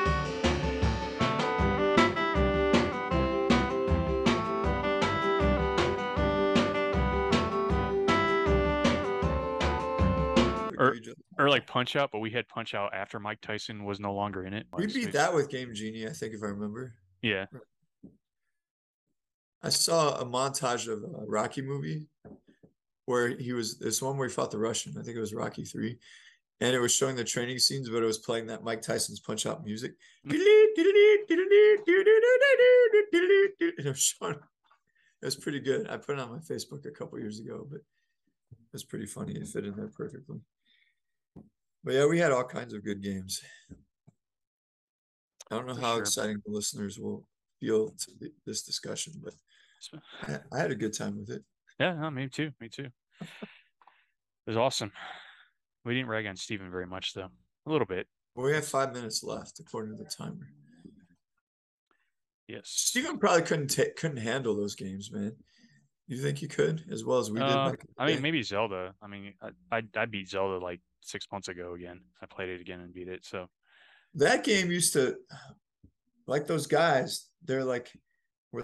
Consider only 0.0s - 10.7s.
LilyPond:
<<
  \new Staff \with { instrumentName = "Steel-string acoustic guitar" } { \time 4/4 \key g \major \tempo 4 = 157 <d fis c' d' a'>8 <c' d' a'>8 <d fis c' d' a'>8 <c' d' a'>8 <fis c' d' a'>8 <c' d' a'>8 <d fis c' d' a'>8 <c' d' a'>8 | <g, d g b d' g'>8 <g b d' g'>8 <g b d' g'>8 <g b d' g'>8 <g, d g b d' g'>8 <g b d' g'>8 <g b d' g'>8 <g b d' g'>8 | <c g c' e' g'>8 <c' e' g'>8 <g c' e' g'>8 <c' e' g'>8 <c g c' e' g'>8 <c' e' g'>8 <g c' e' g'>8 <c' e' g'>8 | <g, d g b d' g'>8 <g b d' g'>8 <g b d' g'>8 <g b d' g'>8 <g, d g b d' g'>8 <g b d' g'>8 <g b d' g'>8 <g b d' g'>8 |
<g, d g b d' g'>8 <g b d' g'>8 <g b d' g'>8 <g b d' g'>8 <g, d g b d' g'>8 <g b d' g'>8 <g b d' g'>8 <g b d' g'>8 | <g, d g b d' g'>8 <g b d' g'>8 <g b d' g'>8 <g b d' g'>8 <g, d g b d' g'>8 <g b d' g'>8 <g b d' g'>8 <g b d' g'>8 | <d fis c' d' a'>8 <c' d' a'>8 <fis c' d' a'>8 <c' d' a'>8 <d fis c' d' a'>8 <c' d' a'>8 <fis c' d' a'>8 <c' d' a'>8 | }
  \new Staff \with { instrumentName = "Tenor saxophone" } { \time 4/4 \key g \major fis'8 r2 r8 a8 b8~ | b8 d'8 e'8 e'8 d'4. b8 | c'4 b8 c'4. a4 | b8 d'8 e'4 d'8 b4 b8 |
d'4. d'8 b4 a8 a8 | b8 r8 e'4 d'4. b8 | c'4 b8 c'4. a4 | }
  \new Staff \with { instrumentName = "Upright bass" } { \clef bass \time 4/4 \key g \major d,8 fis,8 d,8 r8 a,8 r8 b,8 r8 | g,,8 r8 g,,8 r8 b,,8 r8 e,,8 r8 | c,8 r8 c,8 r8 e,8 r8 a,,8 r8 | g,,8 r8 g,,8 r8 b,,8 r8 e,,8 r8 |
g,,8 r8 g,,8 r8 b,,8 r8 e,,8 r8 | g,,8 r8 g,,8 r8 b,,8 r8 e,,8 r8 | d,8 r8 d,8 r8 fis,8 r8 c,8 r8 | }
  \new DrumStaff \with { instrumentName = "Drums" } \drummode { \time 4/4 <bd cymr>8 cymr8 <cymr sn>8 <bd cymr>8 <bd cymr>8 cymr8 sn8 sn8 | <hh bd>4 <hh sn>8 hh8 <hh bd>8 bd8 <hh sn>8 hh8 | <hh bd>4 <hh sn>8 hh8 <hh bd>8 bd8 <hh sn>8 hh8 | <hh bd>4 <hh sn>8 hh8 <hh bd>8 bd8 <hh sn>8 hh8 |
<hh bd>4 <hh sn>8 hh8 <hh bd>8 bd8 <hh sn>8 hh8 | <hh bd>4 <hh sn>8 hh8 <hh bd>8 bd8 <hh sn>8 hh8 | <hh bd>4 <hh sn>8 hh8 <hh bd>8 bd8 <hh sn>8 hh8 | }
>>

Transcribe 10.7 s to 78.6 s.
would Or- give each other. Or like Punch Out, but we had Punch Out after Mike Tyson was no longer in it. We beat that with Game Genie, I think, if I remember. Yeah. I saw a montage of a Rocky movie where he was this one where he fought the Russian. I think it was Rocky Three, and it was showing the training scenes, but it was playing that Mike Tyson's Punch Out music. And it was showing. It was pretty good. I put it on my Facebook a couple years ago, but it was pretty funny. It fit in there perfectly. But yeah, we had all kinds of good games. I don't know For how sure. exciting the listeners will feel to th- this discussion, but I, I had a good time with it. Yeah, no, me too. Me too. It was awesome. We didn't rag on Stephen very much though. A little bit. Well, we have five minutes left according to the timer. Yes. Stephen probably couldn't take couldn't handle those games, man. You think you could as well as we did? Uh, in I mean, day? maybe Zelda. I mean, I, I I beat Zelda like six months ago again. I played it again and beat it. So that game used to like those guys. They're like, were